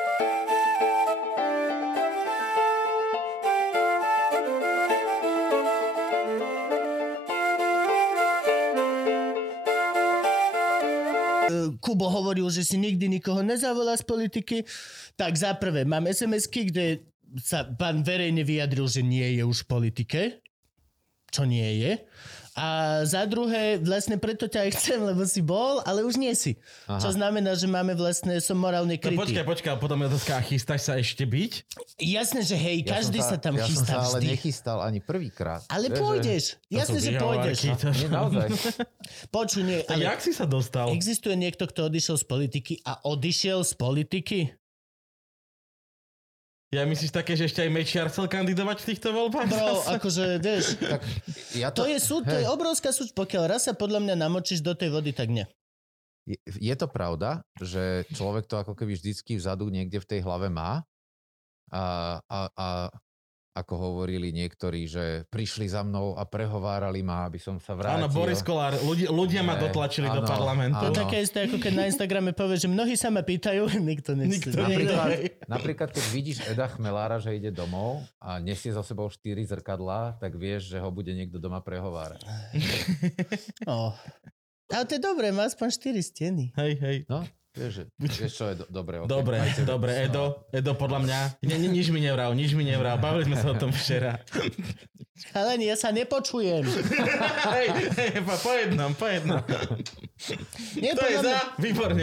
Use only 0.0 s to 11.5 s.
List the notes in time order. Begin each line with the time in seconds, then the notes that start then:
Already playing: F5
0.05 D5 F5
0.20 E4 A4 C#5 E5 G5 A5
0.46 E5 A5
0.50 E4 A4 A5
0.64 E4 A4 A5
0.75 G5
0.80 E4 A4 C#5 E5 A5
1.06 E4 A4 E5 A5
1.23 E4 A4 A5
1.30 E5
1.37 D4 E4 G4 C5 D5 E5 G5
1.68 E4 C5 E5 G5
1.82 E4 C5 G5
1.94 E4 G4 C5 E5 G5
2.10 G4 G5
2.25 E4 A4 C5 E5 G5 A5
2.39 E4 C5 G5
2.56 A4 C5 F5
2.85 A4 C5 F5
3.00 C5 F5
3.13 A4 C5 F5
3.43 G4 A4 C5 F5 G5
3.59 C5 F5
3.72 F4 A4 D5 F5
4.00 A4 D5 F5 A5
4.18 D5 F5
4.31 D4 A4 D5 F5
4.36 D4 F4 F5
4.44 C4 C5
4.60 F4 A4 D5 F5
4.75 D5 F5
4.89 E4 A4 C#5 E5 A5
5.06 G4 G5
5.22 E4 A4 E5 A5
5.36 E4 A4 A5
5.50 C#4 E4 A4 C#5 E5 A5
5.64 E5
5.68 E4
5.81 E4 A4 E5 A5
5.94 E4 A4 E5 A5
6.08 F4 A4 F5
6.12 D5 F5
6.24 A3 A4
6.39 C4 A4 C5 D5 F5
6.56 D5 F5
6.68 D4 A4 D5 F5
6.76 F4 F5
6.82 D4 D5
6.99 A4 D5 F5
7.14 D5 F5
7.28 F4 A4 C5 F5
7.57 F4 A4 C5 F5
7.73 C5 F5
7.84 G4 A4 G5
7.88 C5 F5
8.11 F4
8.15 A4 F5
8.20 C5 F5
8.33 C5 F5
8.42 D4 D5
8.46 A4 C5 F5
8.73 C4 A4 C5
8.78 F5
8.91 C5 F5
9.06 A4 C5 F5
9.35 A4 C5 F5
9.50 C5 F5
9.66 F4 A4 D5 F5
9.94 F4 A4 D5 F5
10.11 D5 F5
10.22 G4 A4 D5 F5 G5
10.51 F4 A4 D5 F5
10.68 D5 F5
10.80 D4 A4 D5 F5
11.10 F4 A4 F5
11.14 D5
11.27 D5 F5
11.41 A4 D5 F5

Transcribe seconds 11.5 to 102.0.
e, Kubo hovoril, že si nikdy nikoho nezavolá z politiky, tak za prvé, mám SMS-ky, kde sa pán verejne vyjadril, že nie je už v politike, čo nie je. A za druhé, vlastne preto ťa aj chcem, lebo si bol, ale už nie si. Aha. Čo znamená, že máme vlastne, som morálne No, krytý. počkaj, počkaj, potom je otázka, a chystáš sa ešte byť? Jasné, že hej, Ja každý som sa, tam ja chystá som sa ale nechystal ani prvýkrát. Ale Vieš, že- pôjdeš. Jasné, sú že pôjdeš. Nie, naozaj. Počuj, nie, Tak ale jak si sa dostal? existuje niekto, kto odišiel z politiky a odišiel z politiky? Ja myslíš také, že ešte aj Mečiar chcel kandidovať v týchto voľbách? Bro, zase? akože, vieš, Tak ja to je súd, to je obrovská súd. Pokiaľ raz sa podľa mňa namočíš do tej vody, tak nie. je, je to pravda, že človek to ako keby vždycky vzadu niekde v tej hlave má. A, a, a ako hovorili niektorí, že prišli za mnou a prehovárali ma, aby som sa vrátil. Áno, Boris Kolár, ľudia, ľudia ma dotlačili do áno, parlamentu. To je Áno. také isté, ako keď na Instagrame povie, že mnohí sa ma pýtajú, nikto nechce. Nikto Napríklad, napríklad, keď vidíš Eda Chmelára, že ide domov a nesie za sebou štyri zrkadlá, tak vieš, že ho bude niekto doma prehovárať. Oh. Ale to je dobré, má aspoň 4 steny. Hej, hej. No, vieš, čo je do, dobré. o Dobre, tej- dobre, Edo, Edo, podľa mňa, ni, ni, nič mi nevral, nič mi nevral, bavili sme sa o tom včera. Chalani, ja sa nepočujem. hej, hej, po, po jednom, po jednom. Nie, To je podľa mňa, za, výborne,